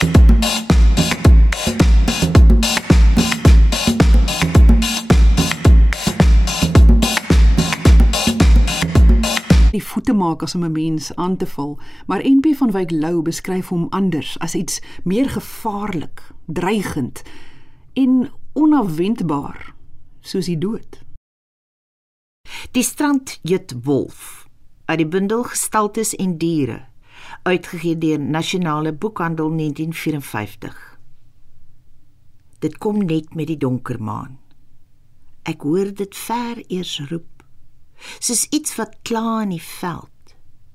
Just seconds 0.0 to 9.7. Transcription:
0.01 finger snap medium
0.01 closed hi-hat medium
0.01 low conga medium
0.14 kick loud
0.14 closed hi-hat medium
0.14 muted conga medium
0.29 high conga loud
0.42 open hi-hat loud
0.56 closed hi-hat medium
0.70 kick loud
0.70 snare loud
0.70 closed hi-hat medium
0.70 muted conga soft
0.97 open hi-hat medium
0.97 high conga medium
0.97 low conga medium
1.11 finger snap medium
1.11 closed hi-hat medium
1.11 muted conga medium
1.24 kick loud
1.24 closed hi-hat medium
1.52 finger snap medium
1.52 open hi-hat loud
1.66 closed hi-hat medium
1.66 muted conga soft
1.66 high conga medium
1.79 kick loud
1.79 snare loud
1.79 closed hi-hat medium
2.08 open hi-hat medium
2.08 muted conga medium
2.22 closed hi-hat medium
2.22 low conga medium
2.35 kick loud
2.35 closed hi-hat medium
2.50 high conga medium
2.63 open hi-hat loud
2.77 finger snap medium
2.77 closed hi-hat medium
2.77 muted conga medium
2.90 kick loud
2.90 snare loud
2.90 closed hi-hat medium
3.17 open hi-hat medium
3.17 muted conga medium
3.17 high conga medium
3.17 low conga medium
3.31 finger snap medium
3.31 closed hi-hat medium
3.45 kick loud
3.45 snare soft
3.45 closed hi-hat medium
3.72 open hi-hat loud
3.72 muted conga soft
3.87 closed hi-hat medium
3.87 high conga medium
4.00 kick loud
4.00 snare loud
4.00 closed hi-hat medium
4.14 muted conga medium
4.28 open hi-hat loud
4.42 finger snap medium
4.42 closed hi-hat medium
4.42 low conga medium
4.55 kick loud
4.55 closed hi-hat medium
4.69 muted conga medium
4.69 high conga medium
4.82 open hi-hat loud
4.97 closed hi-hat medium
5.10 kick loud
5.10 snare loud
5.10 closed hi-hat medium
5.10 muted conga medium
5.37 open hi-hat medium
5.37 high conga medium
5.37 low conga medium
5.51 finger snap medium
5.51 closed hi-hat medium
5.65 kick loud
5.65 closed hi-hat medium
5.65 muted conga medium
5.93 finger snap medium
5.93 open hi-hat loud
6.07 closed hi-hat medium
6.07 muted conga medium
6.07 high conga medium
6.20 kick loud
6.20 snare loud
6.20 closed hi-hat medium
6.47 open hi-hat loud
6.62 closed hi-hat medium
6.62 muted conga medium
6.62 low conga medium
6.75 kick loud
6.75 closed hi-hat medium
6.89 high conga medium
7.02 open hi-hat loud
7.02 muted conga medium
7.17 finger snap medium
7.17 closed hi-hat medium
7.30 kick loud
7.30 snare loud
7.30 closed hi-hat medium
7.57 open hi-hat medium
7.57 muted conga medium
7.57 high conga medium
7.57 low conga medium
7.73 finger snap medium
7.73 closed hi-hat medium
7.85 kick loud
7.85 snare soft
7.85 closed hi-hat medium
8.00 muted conga medium
8.13 open hi-hat loud
8.27 closed hi-hat medium
8.27 high conga medium
8.40 kick loud
8.40 snare loud
8.40 closed hi-hat medium
8.56 muted conga medium
8.67 open hi-hat medium
8.82 finger snap medium
8.82 closed hi-hat medium
8.82 low conga medium
8.95 kick loud
8.95 closed hi-hat medium
8.95 muted conga medium
9.09 high conga medium
9.23 open hi-hat loud
9.36 finger snap medium
9.36 closed hi-hat medium
9.50 kick loud
9.50 snare loud
9.50 closed hi-hat medium
9.50 muted conga medium

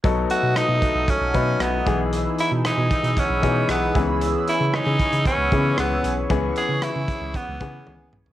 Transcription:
0.03 0.24 B1 medium
0.03 0.75 F#3 medium
0.03 1.07 F#3 medium
0.03 0.76 B3 medium
0.03 0.76 D#4 medium
0.03 1.85 A4 medium
0.03 0.76 A4 medium
0.03 1.85 F#5 medium
0.03 6.00 B5 medium
0.03 1.85 D#6 medium
0.03 kick loud
0.03 closed hi-hat medium
0.30 0.81 A3 medium
0.30 0.59 F#4 loud
0.30 closed hi-hat medium
0.43 0.53 B2 medium
0.56 1.60 D#4 medium
0.56 1.11 D#4 medium
0.56 cross-stick loud
0.56 closed hi-hat medium
0.69 0.79 B2 medium
0.82 1.33 A3 medium
0.82 kick medium
0.82 closed hi-hat medium
0.95 1.05 B1 medium
1.08 1.86 F#3 medium
1.08 1.63 C#4 medium
1.08 kick medium
1.08 closed hi-hat medium
1.21 1.31 B1 medium
1.34 1.54 B2 medium
1.34 1.86 F#3 medium
1.34 1.92 A3 medium
1.34 1.85 B3 medium
1.34 1.85 D#4 medium
1.34 1.87 B4 medium
1.34 kick medium
1.34 closed hi-hat medium
1.60 1.80 B1 medium
1.60 2.00 B3 medium
1.60 1.74 C#4 medium
1.60 cross-stick medium
1.60 closed hi-hat medium
1.74 1.92 D#4 medium
1.86 2.26 B1 medium
1.86 2.70 E3 medium
1.86 2.12 E3 medium
1.86 2.70 B3 medium
1.86 3.93 D#4 medium
1.86 2.70 D#4 medium
1.86 8.32 G#4 medium
1.86 2.71 G#4 medium
1.86 8.32 E6 medium
1.86 kick loud
1.86 closed hi-hat medium
2.12 3.95 E3 medium
2.12 closed hi-hat medium
2.39 2.52 C#4 medium
2.39 2.52 E4 loud
2.39 closed hi-hat medium
2.52 2.62 B2 medium
2.52 2.90 D#4 soft
2.65 3.20 D#4 medium
2.65 3.69 G#4 medium
2.65 cross-stick loud
2.65 closed hi-hat medium
2.78 2.88 B2 medium
2.91 3.42 D#4 medium
2.91 kick medium
2.91 closed hi-hat medium
3.04 3.14 B2 medium
3.04 closed hi-hat medium
3.17 4.51 B3 medium
3.17 3.70 C#4 medium
3.17 kick medium
3.17 closed hi-hat medium
3.30 3.40 B1 medium
3.42 3.63 B2 medium
3.42 3.93 E3 medium
3.42 3.94 B3 medium
3.42 3.95 D#4 medium
3.42 4.01 D#4 medium
3.42 3.94 G#4 medium
3.42 kick medium
3.42 closed hi-hat medium
3.69 3.89 B1 medium
3.69 4.07 B3 medium
3.69 4.73 G#4 medium
3.69 cross-stick medium
3.69 closed hi-hat medium
3.95 4.34 C#2 medium
3.95 4.79 E3 medium
3.95 4.21 E3 medium
3.95 4.79 B3 medium
3.95 4.79 C#4 medium
3.95 4.79 G#4 medium
3.95 8.32 C#5 medium
3.95 kick loud
3.95 closed hi-hat medium
4.21 6.30 E3 medium
4.21 closed hi-hat medium
4.47 5.00 C#4 medium
4.47 4.77 E4 loud
4.47 closed hi-hat medium
4.60 4.70 C#3 medium
4.74 5.27 D#4 loud
4.74 5.78 G#4 medium
4.74 cross-stick loud
4.74 closed hi-hat medium
4.86 4.96 C#3 medium
4.99 5.51 C#4 medium
4.99 kick medium
4.99 closed hi-hat medium
5.12 5.22 C#3 medium
5.12 closed hi-hat medium
5.25 6.56 B3 medium
5.25 5.75 C#4 medium
5.25 kick medium
5.25 closed hi-hat medium
5.38 5.48 C#2 medium
5.52 5.72 C#3 medium
5.52 6.05 E3 medium
5.52 6.06 B3 medium
5.52 6.04 C#4 medium
5.52 6.06 C#4 medium
5.52 6.06 G#4 medium
5.52 kick medium
5.52 closed hi-hat medium
5.78 5.97 C#2 medium
5.78 6.15 B3 medium
5.78 6.82 G#4 medium
5.78 cross-stick medium
5.78 closed hi-hat medium
6.04 6.23 B1 medium
6.04 6.56 C#4 medium
6.04 8.32 C#6 medium
6.04 closed hi-hat medium
6.30 6.50 C#2 loud
6.30 7.02 E3 medium
6.30 8.32 E3 medium
6.30 7.02 B3 medium
6.30 7.02 C#4 medium
6.30 7.02 G#4 medium
6.30 kick loud
6.30 closed hi-hat medium
6.56 6.69 B3 medium
6.56 6.85 G#4 loud
6.56 closed hi-hat medium
6.69 6.79 C#3 medium
6.69 7.07 C#4 soft
6.82 7.38 E4 medium
6.82 7.86 G#4 medium
6.82 cross-stick loud
6.82 closed hi-hat medium
6.96 7.05 C#3 medium
7.08 7.60 C#4 medium
7.08 kick medium
7.08 closed hi-hat medium
7.22 7.31 C#2 medium
7.34 7.61 B3 medium
7.34 8.14 B3 medium
7.34 kick medium
7.34 closed hi-hat medium
7.48 7.58 C#2 medium
7.60 7.80 C#3 medium
7.60 8.14 E3 medium
7.60 8.14 B3 medium
7.60 7.74 B3 medium
7.60 8.15 C#4 medium
7.60 8.15 G#4 medium
7.60 kick medium
7.60 closed hi-hat medium
7.74 8.12 C#4 soft
7.87 8.06 C#2 medium
7.87 8.32 G#4 medium
7.87 high tom medium
8.13 8.32 B1 medium
8.13 8.32 C#4 medium
8.13 mid tom medium
8.26 floor tom medium

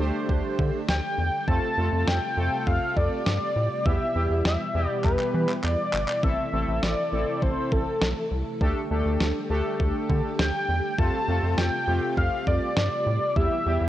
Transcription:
0.00 0.12 D2 loud
0.00 1.46 D3 medium
0.00 3.82 G3 medium
0.00 0.81 A3 medium
0.00 3.82 A3 medium
0.00 0.81 D4 medium
0.00 0.81 G4 medium
0.00 1.46 G4 medium
0.00 1.44 A4 medium
0.00 0.81 C5 loud
0.29 0.41 D2 medium
0.29 kick medium
0.59 0.71 D3 medium
0.59 kick medium
0.89 1.01 D2 loud
0.89 1.49 G5 loud
0.89 snare loud
1.18 1.31 E2 medium
1.48 1.60 F2 loud
1.48 3.83 C3 medium
1.48 1.68 A3 medium
1.48 1.68 C4 medium
1.48 1.68 F4 medium
1.48 3.83 F4 medium
1.48 6.19 G4 medium
1.48 1.68 A4 medium
1.48 2.09 A5 loud
1.48 kick loud
1.78 1.90 F2 medium
1.78 2.18 A3 medium
1.78 2.18 C4 medium
1.78 2.18 F4 medium
1.78 2.18 A4 medium
1.93 2.05 F2 loud
2.07 2.20 F2 medium
2.07 2.68 G5 loud
2.07 snare loud
2.37 2.49 F2 medium
2.37 3.18 A3 medium
2.37 3.18 C4 medium
2.37 3.18 F4 medium
2.37 3.18 A4 medium
2.67 2.79 F2 loud
2.67 2.98 F5 loud
2.67 kick medium
2.96 3.09 F2 loud
2.96 3.26 D5 medium
2.96 kick medium
3.26 3.38 G2 medium
3.26 3.87 D5 loud
3.26 snare loud
3.56 3.68 A2 medium
3.86 3.98 E2 loud
3.86 6.21 B2 medium
3.86 8.57 E3 medium
3.86 4.06 G3 medium
3.86 6.21 G3 medium
3.86 4.06 B3 medium
3.86 4.06 E4 medium
3.86 8.57 E4 medium
3.86 4.06 G4 medium
3.86 4.44 E5 loud
3.86 kick loud
4.15 4.28 E2 medium
4.15 4.56 G3 medium
4.15 4.56 B3 medium
4.15 4.56 E4 medium
4.15 4.56 G4 medium
4.30 4.42 E2 loud
4.45 4.57 E2 medium
4.45 4.88 E5 loud
4.45 snare loud
4.75 4.87 E2 loud
4.75 5.56 G3 medium
4.75 5.56 B3 medium
4.75 5.56 E4 medium
4.75 5.56 G4 medium
4.88 5.00 D5 loud
5.04 5.17 E2 medium
5.04 5.60 B4 medium
5.04 kick medium
5.04 clap medium
5.19 clap medium
5.34 5.46 E3 medium
5.49 clap medium
5.64 5.76 E2 loud
5.64 6.25 D5 loud
5.64 clap medium
5.93 6.06 G1 medium
5.93 clap loud
6.08 clap medium
6.23 6.35 A1 loud
6.23 8.58 C3 medium
6.23 8.58 A3 medium
6.23 6.44 A3 medium
6.23 6.44 C4 medium
6.23 6.44 E4 medium
6.23 6.44 A4 medium
6.23 10.94 A4 medium
6.23 6.84 E5 loud
6.23 kick loud
6.53 6.65 A1 loud
6.53 6.94 A3 medium
6.53 6.94 C4 medium
6.53 6.94 E4 medium
6.53 6.94 A4 medium
6.68 6.80 A1 medium
6.83 6.95 A1 loud
6.83 7.44 D5 medium
6.83 snare loud
7.12 7.25 A1 loud
7.12 7.94 A3 medium
7.12 7.94 C4 medium
7.12 7.94 E4 medium
7.12 7.94 A4 medium
7.42 7.54 A1 loud
7.42 7.73 C5 medium
7.42 kick medium
7.72 7.84 A1 medium
7.72 8.31 A4 medium
7.72 kick medium
8.01 8.14 B1 loud
8.01 snare loud
8.31 8.43 C2 medium
8.61 8.73 D2 loud
8.61 10.96 D3 medium
8.61 13.32 G3 medium
8.61 8.81 A3 medium
8.61 13.32 A3 medium
8.61 8.81 D4 medium
8.61 8.81 G4 medium
8.61 13.32 G4 medium
8.61 8.81 A4 loud
8.61 kick loud
8.91 9.03 D2 loud
8.91 9.31 A3 medium
8.91 9.31 D4 medium
8.91 9.31 G4 medium
8.91 9.31 A4 loud
9.05 9.18 D2 loud
9.20 9.32 D2 medium
9.20 snare loud
9.50 9.62 D2 loud
9.50 10.31 A3 medium
9.50 10.31 D4 medium
9.50 10.31 G4 medium
9.50 10.31 A4 loud
9.80 9.92 D2 medium
9.80 kick medium
10.09 10.22 D3 loud
10.09 kick medium
10.39 10.51 D2 loud
10.39 11.00 G5 loud
10.39 snare loud
10.69 10.81 E2 medium
10.98 11.11 F2 loud
10.98 13.34 C3 medium
10.98 11.19 A3 medium
10.98 11.19 C4 medium
10.98 11.19 F4 medium
10.98 13.34 F4 medium
10.98 11.19 A4 medium
10.98 11.57 A5 loud
10.98 kick loud
11.28 11.40 F2 loud
11.28 11.69 A3 medium
11.28 11.69 C4 medium
11.28 11.69 F4 medium
11.28 11.69 A4 medium
11.43 11.55 F2 loud
11.58 11.70 F2 medium
11.58 12.13 G5 loud
11.58 snare loud
11.87 12.00 F2 medium
11.87 12.69 A3 medium
11.87 12.69 C4 medium
11.87 12.69 F4 medium
11.87 12.69 G4 medium
12.17 12.30 F2 loud
12.17 12.45 F5 loud
12.17 kick medium
12.47 12.59 F2 loud
12.47 12.75 D5 loud
12.47 kick medium
12.77 12.89 G2 medium
12.77 13.38 D5 loud
12.77 snare loud
13.07 13.19 A2 medium
13.36 13.48 E2 loud
13.36 13.88 B2 medium
13.36 13.88 E3 medium
13.36 13.57 G3 medium
13.36 13.88 G3 medium
13.36 13.56 B3 medium
13.36 13.56 E4 medium
13.36 13.88 E4 medium
13.36 13.56 G4 medium
13.36 13.88 G4 medium
13.36 13.88 E5 loud
13.36 kick loud
13.66 13.78 E2 loud
13.66 13.88 G3 medium
13.66 13.88 B3 medium
13.66 13.88 E4 medium
13.66 13.88 G4 medium
13.81 13.88 E2 loud

